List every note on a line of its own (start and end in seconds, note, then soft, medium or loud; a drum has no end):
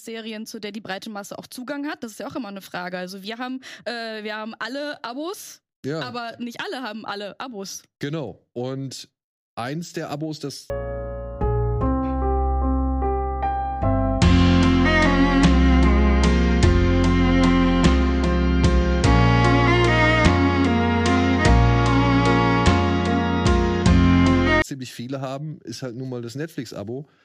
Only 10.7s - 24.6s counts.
10.70 11.37 A#1 medium
10.70 11.77 A#3 medium
10.70 11.37 F4 soft
10.70 11.39 G#4 soft
10.70 11.78 C#5 soft
11.41 11.79 A#1 medium
11.41 11.80 G#4 soft
11.81 13.78 C2 medium
11.81 12.60 C4 soft
12.22 13.00 G4 soft
12.62 13.81 C4 soft
13.02 14.19 G4 soft
13.43 13.80 G5 medium
13.82 14.20 G1 medium
13.82 14.21 C4 soft
13.82 14.20 E5 soft
14.22 15.39 F1 medium
14.22 16.63 F3 medium
14.22 14.61 F3 medium
14.22 14.86 C4 medium
14.22 19.00 F5 medium
14.22 19.00 G5 medium
14.22 kick loud
14.22 crash medium
14.22 ride medium
14.62 15.00 F3 soft
14.62 15.81 C4 medium
14.62 ride soft
14.85 15.07 D#4 medium
15.02 15.41 F3 soft
15.02 15.46 C#4 medium
15.02 17.43 G4 medium
15.02 ride soft
15.42 16.59 C2 medium
15.42 15.81 F3 medium
15.42 16.23 G#3 medium
15.42 15.86 C4 loud
15.42 snare loud
15.42 ride medium
15.83 16.21 F3 medium
15.83 16.25 G#3 medium
15.83 17.02 C4 medium
15.83 ride soft
16.23 16.62 F3 medium
16.23 17.83 G#3 medium
16.23 16.64 A#3 medium
16.23 ride medium
16.63 17.80 F1 loud
16.63 19.05 F3 medium
16.63 17.02 F3 medium
16.63 18.61 C4 medium
16.63 kick loud
16.63 ride medium
17.04 17.42 F3 medium
17.04 18.23 C4 medium
17.04 ride soft
17.44 17.82 F3 medium
17.44 19.12 G4 medium
17.44 ride medium
17.83 19.00 C2 medium
17.83 18.22 F3 medium
17.83 18.64 G#3 medium
17.83 snare loud
17.83 ride medium
18.23 18.62 F3 medium
18.23 19.12 C4 medium
18.23 ride soft
18.63 19.03 F3 medium
18.63 20.24 G#3 medium
18.63 kick medium
18.63 ride medium
19.04 20.21 A#1 loud
19.04 21.45 F3 medium
19.04 19.82 A#3 medium
19.04 19.68 C#4 loud
19.04 23.82 G#4 medium
19.04 23.82 A#4 medium
19.04 23.82 A#5 medium
19.04 kick loud
19.04 ride medium
19.44 20.65 C#4 medium
19.44 20.24 F4 medium
19.44 ride soft
19.67 19.78 F4 loud
19.78 19.89 F4 medium
19.84 20.64 A#3 medium
19.84 20.28 D#4 loud
19.84 22.25 F4 medium
19.84 ride medium
20.24 21.41 F2 medium
20.24 21.05 G#3 medium
20.24 20.68 C#4 medium
20.24 21.04 F4 medium
20.24 snare loud
20.24 ride medium
20.64 21.43 A#3 medium
20.64 21.09 A#3 medium
20.64 ride soft
21.05 22.65 G#3 medium
21.05 21.39 C4 medium
21.05 21.84 F4 medium
21.05 ride medium
21.39 21.49 D#4 medium
21.45 22.62 A#1 loud
21.45 23.85 F3 medium
21.45 22.24 A#3 medium
21.45 23.47 C#4 medium
21.45 kick loud
21.45 ride medium
21.85 23.04 C#4 medium
21.85 22.65 F4 medium
21.85 ride soft
22.25 23.05 A#3 medium
22.25 24.62 F4 medium
22.25 ride soft
22.66 23.82 F2 medium
22.66 23.45 G#3 medium
22.66 23.44 F4 medium
22.66 snare loud
22.66 ride medium
23.05 23.84 A#3 medium
23.05 23.94 C#4 medium
23.05 ride soft
23.45 24.62 G#3 medium
23.45 23.85 F4 soft
23.45 kick medium
23.45 ride medium
23.86 24.62 F1 medium
23.86 24.62 F3 medium
23.86 24.24 F3 medium
23.86 24.62 G#3 medium
23.86 24.48 C4 medium
23.86 24.62 F4 medium
23.86 24.62 G5 medium
23.86 kick loud
23.86 ride medium
24.26 24.62 F3 medium
24.26 24.62 C4 medium
24.26 ride soft
24.46 24.62 D#4 loud